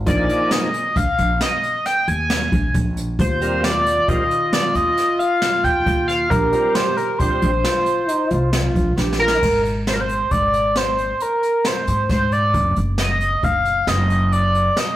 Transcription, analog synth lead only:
0.07 0.53 D5 medium
0.52 0.98 D#5 medium
0.97 1.41 F5 loud
1.42 1.87 D#5 medium
1.86 2.09 G5 medium
2.08 2.74 G#5 loud
3.20 3.66 C5 medium
3.65 4.10 D5 medium
4.08 4.54 D#5 loud
4.53 4.77 D5 loud
4.75 5.21 D#5 loud
5.19 5.66 F5 loud
5.64 6.07 G5 loud
6.08 6.32 F5 loud
6.30 6.76 A#4 medium
6.75 6.98 C5 medium
6.97 7.20 A#4 medium
7.19 8.97 C5 medium
9.19 9.61 A#4 loud
9.88 9.95 C5 medium
9.94 10.02 A#4 medium
10.00 10.33 C5 medium
10.31 10.78 D5 loud
10.77 11.23 C5 medium
11.22 11.68 A#4 medium
11.67 12.10 C5 medium
12.10 12.34 C5 medium
12.33 12.77 D5 medium
12.99 13.46 D#5 loud
13.44 13.90 F5 loud
13.88 14.34 D#5 loud
14.32 14.80 D5 medium
14.79 14.96 D#5 medium

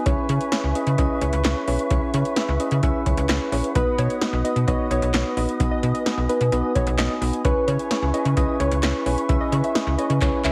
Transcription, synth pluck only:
3.76 3.89 B4 loud
3.99 4.31 C#5 medium
4.44 4.51 D#5 medium
4.68 4.81 D#5 medium
4.91 4.97 C#5 medium
5.71 5.78 D#5 medium
5.94 6.01 D#5 medium
6.29 6.62 B4 medium
6.75 6.82 C#5 medium
6.99 7.31 D#5 medium
7.45 7.58 B4 loud
7.68 8.00 C#5 medium
8.14 8.20 D#5 medium
8.37 8.50 D#5 medium
8.60 8.66 C#5 medium
9.41 9.47 D#5 medium
9.64 9.71 E5 medium
9.98 10.31 D#5 medium
10.45 10.51 E5 medium

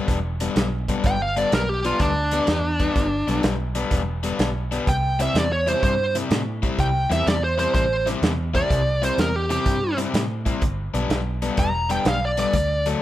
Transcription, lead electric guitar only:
1.07 1.21 G5 loud
1.22 1.38 F5 medium
1.38 1.53 D5 medium
1.54 1.69 A#4 medium
1.69 1.84 G4 medium
1.86 2.00 F4 medium
2.01 3.40 D4 medium
4.89 5.19 G5 medium
5.22 5.36 E5 medium
5.38 5.52 D5 medium
5.52 5.68 C#5 medium
5.68 5.83 C5 medium
5.84 6.15 C5 medium
6.80 7.10 G5 medium
7.12 7.27 E5 medium
7.28 7.43 D5 medium
7.44 7.58 C5 medium
7.59 7.73 C5 medium
7.75 8.06 C5 medium
8.55 9.01 D5 loud
9.04 9.19 C5 medium
9.20 9.36 A#4 medium
9.36 9.50 G4 medium
9.51 9.97 G4 medium
11.59 11.89 A#5 medium
11.91 12.06 G5 medium
12.08 12.22 F5 medium
12.25 12.39 D5 medium
12.40 12.85 D5 medium

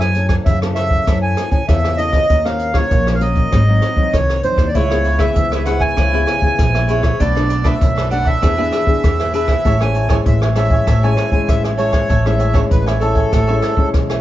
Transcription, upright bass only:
0.00 0.37 F#2 medium
0.46 0.98 F#2 medium
1.07 1.33 F#2 loud
1.69 2.21 E2 medium
2.30 2.82 D#2 medium
2.91 3.43 A#1 medium
3.52 3.78 G#1 loud
4.14 4.40 C2 medium
4.43 4.55 F2 medium
4.56 4.71 D#2 medium
4.75 5.27 C#2 loud
5.36 5.88 C#2 medium
5.97 6.23 C#2 medium
6.59 7.11 A#1 medium
7.20 7.72 B1 medium
7.81 8.33 B1 loud
8.43 8.69 E2 loud
9.04 9.56 E2 medium
9.65 10.17 A1 medium
10.26 10.78 A1 loud
10.87 11.13 A1 loud
11.48 12.01 A1 medium
12.10 12.62 A1 loud
12.71 13.23 A1 medium
13.33 13.58 A1 medium
13.94 14.21 B1 medium

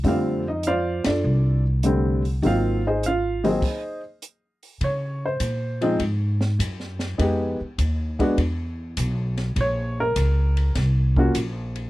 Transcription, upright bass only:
0.04 1.01 F2 medium
1.06 1.23 F#2 medium
1.24 2.39 C2 medium
2.42 3.58 G#1 medium
4.81 5.39 C#3 medium
5.40 5.98 A#2 medium
6.00 6.58 G#2 medium
6.59 7.17 F#2 medium
7.19 7.58 F2 medium
7.61 muted upright bass stroke soft
7.78 8.37 D#2 medium
8.38 8.96 E2 medium
8.98 9.55 B1 medium
9.56 10.15 A#1 medium
10.16 10.74 C#2 medium
10.76 11.34 C2 medium
11.35 11.90 A#1 medium

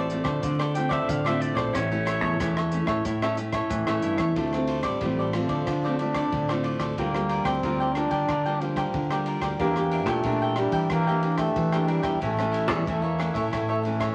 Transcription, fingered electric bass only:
0.00 0.20 A1 medium
0.24 0.39 D3 medium
0.43 0.99 D3 medium
1.09 1.51 D3 medium
1.56 1.70 A#1 medium
1.75 2.21 A1 loud
2.21 2.36 E2 medium
2.40 2.81 E2 loud
2.86 3.01 A2 medium
3.05 3.61 A2 medium
3.70 3.84 A2 loud
3.88 4.02 A2 medium
4.02 4.16 G2 medium
4.17 4.33 E2 medium
4.36 4.82 D2 medium
4.82 4.97 A1 medium
5.01 5.43 A1 medium
5.48 5.63 D3 medium
5.67 6.22 D3 medium
6.33 6.74 D3 medium
6.79 6.94 D2 medium
6.98 7.40 D2 medium
7.44 7.59 D2 medium
7.64 8.05 D2 medium
8.10 8.25 D3 medium
8.29 8.84 D3 medium
8.94 9.36 D3 medium
9.40 9.56 D2 medium
9.59 10.06 E2 medium
10.06 10.21 A#2 medium
10.24 10.67 A#2 medium
10.71 10.86 E3 medium
10.91 11.46 E3 medium
11.56 11.98 E3 medium
12.03 12.18 E2 medium
12.22 12.68 A1 medium
12.68 12.83 E2 medium
12.87 13.29 E2 medium
13.34 13.49 A2 medium
13.53 14.09 A2 medium

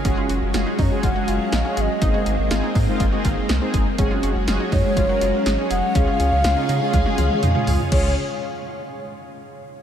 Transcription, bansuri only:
0.79 0.84 D#5 medium
0.83 1.02 C#5 medium
1.03 1.29 F#5 loud
1.28 1.77 F5 loud
1.77 2.75 D#5 medium
1.77 1.82 F5 medium
4.72 5.42 C#5 loud
5.70 5.97 F#5 loud
5.95 7.67 F5 loud
7.92 8.15 C#5 medium

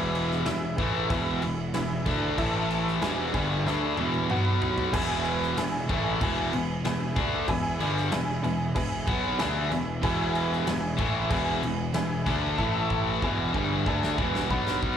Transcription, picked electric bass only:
0.00 0.43 E1 loud
0.47 0.77 E1 medium
0.78 1.08 A1 medium
1.10 1.40 E1 medium
1.41 1.72 E1 medium
1.75 2.05 E1 medium
2.06 2.36 D2 medium
2.38 2.98 A1 loud
3.02 3.32 E1 loud
3.34 3.64 G1 loud
3.66 3.96 D2 medium
3.98 4.28 E1 medium
4.30 4.90 B1 medium
4.94 5.54 E1 loud
5.58 5.87 E1 medium
5.90 6.19 A1 medium
6.21 6.51 E1 loud
6.54 6.83 E1 medium
6.85 7.14 E1 medium
7.17 7.46 D2 medium
7.49 7.78 E1 medium
7.80 8.10 G1 loud
8.12 8.42 E1 medium
8.44 8.74 E1 medium
8.76 9.05 E1 medium
9.08 9.37 B1 medium
9.40 9.69 D2 medium
9.71 10.01 E1 medium
10.03 10.63 E1 medium
10.67 10.97 E1 medium
10.99 11.29 A1 medium
11.30 11.60 E1 loud
11.64 11.93 E1 medium
11.97 12.25 E1 medium
12.27 12.56 D2 loud
12.59 13.19 A1 medium
13.22 13.52 E1 loud
13.55 13.84 G1 medium
13.87 14.16 D2 medium
14.18 14.48 E1 medium
14.51 14.96 B1 medium

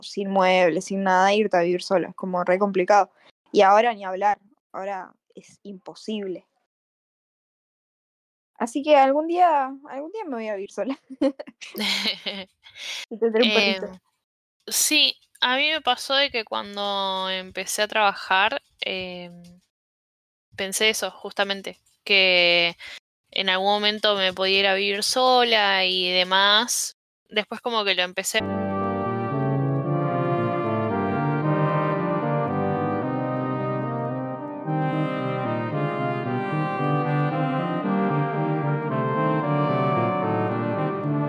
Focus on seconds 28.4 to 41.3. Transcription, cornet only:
28.40 29.27 D5 medium
29.31 29.83 C#5 medium
29.85 30.36 D5 medium
30.37 30.89 D5 medium
30.90 30.98 A#4 medium
30.96 31.05 A4 medium
31.03 31.42 A#4 medium
31.42 31.94 C5 medium
31.95 32.47 D5 medium
32.49 33.02 D5 medium
33.03 34.36 D#5 medium
34.66 34.91 G5 medium
34.93 35.71 D#5 medium
35.73 35.99 D5 medium
36.00 36.12 F5 medium
36.26 36.52 D5 medium
36.52 36.80 C5 medium
36.78 37.05 D5 medium
37.06 37.31 G5 medium
37.32 37.57 F5 medium
37.58 37.84 D#5 medium
37.85 38.62 G4 medium
38.64 38.90 A#4 medium
38.90 39.42 C5 medium
39.43 40.24 D5 loud
40.23 40.49 A4 medium
40.50 41.02 G4 medium

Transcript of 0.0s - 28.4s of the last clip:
sin muebles, sin nada, irte a vivir sola, es como re complicado. Y ahora ni hablar, ahora es imposible. Así que algún día, algún día me voy a vivir sola y tendré un. Em, sí, a mí me pasó de que cuando empecé a trabajar, em, pensé eso, justamente, que en algún momento me podía ir a vivir sola y demás. Después como que lo empecé